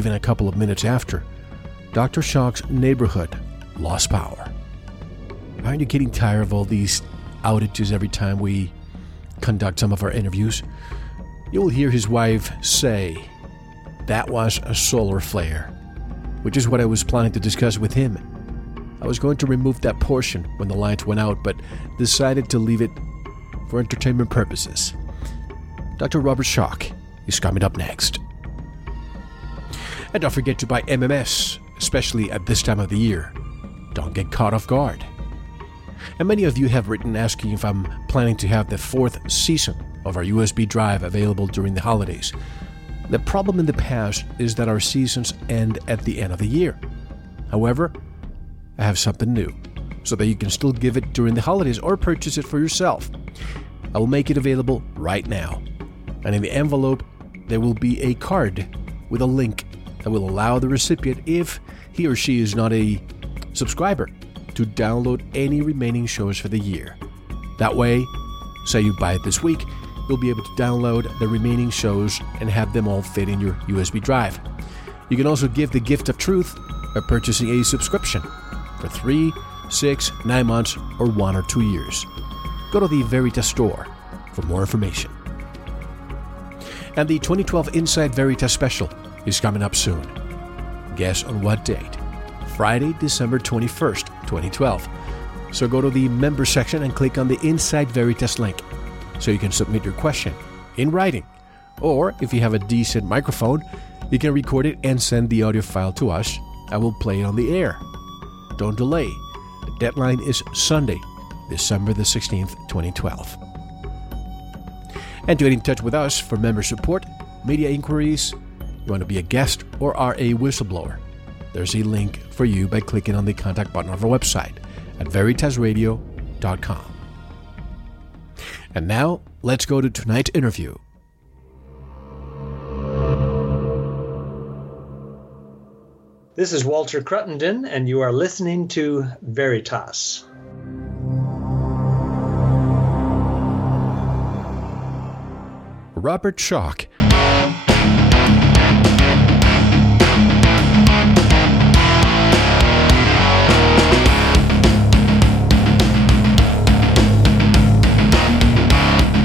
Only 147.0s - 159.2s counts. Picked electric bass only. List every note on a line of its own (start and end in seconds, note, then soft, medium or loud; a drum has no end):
147.10 147.38 F#1 medium
147.40 muted picked electric bass stroke soft
147.69 147.82 C#1 medium
147.84 147.97 C#1 medium
147.98 148.11 C#1 medium
148.12 148.25 E1 medium
148.27 148.40 C#1 medium
148.42 148.54 C#1 medium
148.55 148.69 C#1 loud
148.70 148.84 C#1 medium
148.84 148.98 C#1 medium
148.99 149.12 F#1 loud
149.13 149.27 C#1 medium
149.27 149.41 C#1 medium
149.42 149.56 C#1 loud
149.58 149.71 C#1 medium
149.72 149.99 C#1 medium
150.01 150.14 E1 medium
150.15 150.28 C#1 medium
150.30 150.43 C#1 medium
150.43 150.57 A1 medium
150.58 150.72 C#1 medium
150.73 150.86 C#1 medium
150.87 151.00 C#2 loud
151.02 151.15 C#1 medium
151.16 151.30 C#1 medium
151.31 151.44 G#1 loud
151.45 151.58 C#1 medium
151.59 151.73 C#1 medium
151.74 152.01 E1 medium
152.03 152.30 A1 loud
152.31 152.58 C#1 medium
152.61 152.88 D#1 medium
152.89 153.03 E1 medium
153.04 153.18 C#1 medium
153.18 153.46 F#1 loud
153.48 153.88 D#1 medium
153.91 154.05 B1 medium
154.06 154.60 C#1 medium
154.64 155.18 C#1 medium
155.22 155.49 C#1 medium
155.51 155.78 C#1 medium
155.80 156.34 B1 medium
156.38 156.65 C#1 medium
156.67 156.94 C#1 medium
156.96 157.51 G#1 medium
157.54 158.09 G#1 medium
158.12 158.39 D#1 medium
158.41 158.69 C#1 medium
158.70 159.24 C#1 medium